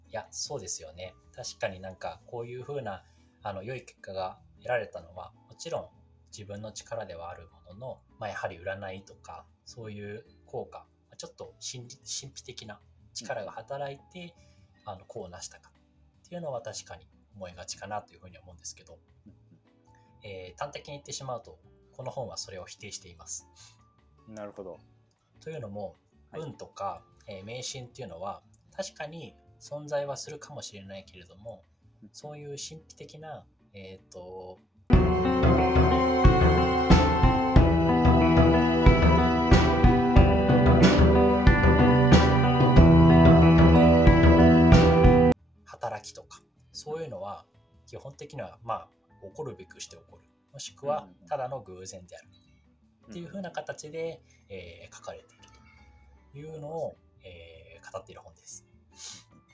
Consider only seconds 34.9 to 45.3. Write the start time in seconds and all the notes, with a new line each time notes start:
34.93 F#3 A4 C5 F#5 C6, kick, floor tom
35.25 C4
35.43 floor tom
35.58 F#3
35.76 floor tom
35.91 C4
36.24 F#4, kick
36.41 floor tom
36.58 C4
36.90 A4, kick, snare, floor tom
37.23 C4, kick
37.55 E3 G4 B4 E5 B5, kick, floor tom
37.89 B3
38.05 floor tom
38.21 E3
38.37 floor tom
38.54 B3
38.86 E4, kick
39.02 floor tom
39.18 B3
39.51 G4, kick, snare, floor tom
39.84 B3, kick
40.15 G3 D5 B5, kick, floor tom
40.49 B3, mid tom
40.66 floor tom
40.81 G3, snare
40.98 floor tom
41.15 B3
41.47 D4, kick
41.63 floor tom
41.79 B3, mid tom
42.12 G4, snare, floor tom, mid tom
42.44 B3
42.60 mid tom
42.76 E2 E3 E5, kick, floor tom
43.10 B3
43.25 floor tom
43.43 E3
43.58 floor tom
43.75 B3 D5
44.07 E4, kick
44.23 floor tom
44.38 B3 E5
44.72 G4 B4, kick, snare, floor tom
45.04 B3, kick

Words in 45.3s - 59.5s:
働きとかそういうのは基本的にはまあ起こるべくして起こる。もしくはただの偶然である。っていうふうな形で、えー、書かれているというのを、えー、語っている本です。